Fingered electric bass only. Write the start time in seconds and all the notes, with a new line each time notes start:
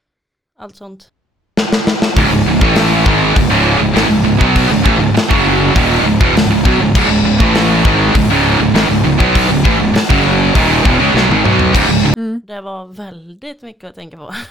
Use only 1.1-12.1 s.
2.16 C#1
2.31 C#1
2.46 C#1
2.61 A1
3.06 G#1
3.37 C#1
3.50 C#1
3.80 C#1
3.96 G#1
4.10 C#1
4.24 C#1
4.41 B1
4.69 C#1
4.86 A1
4.99 C#1
5.14 muted fingered electric bass stroke
5.31 F#1
5.75 D#1
6.04 C#1
6.21 E1
6.33 C#1
6.47 C#1
6.65 B1
6.78 C#1
6.95 C#1
7.08 C#1
7.23 C#1
7.40 A1
7.85 G#1
8.15 C#1
8.31 C#1
8.60 C#1
8.74 G#1
8.89 C#1
9.04 C#1
9.20 B1
9.50 C#1
9.65 A1
9.80 C#1
9.95 muted fingered electric bass stroke
10.10 F#1
10.56 D#1
10.86 E1
11.00 C#2
11.14 B1
11.29 G#1
11.44 B1
11.74 C#1
11.89 C#1
12.02 C#1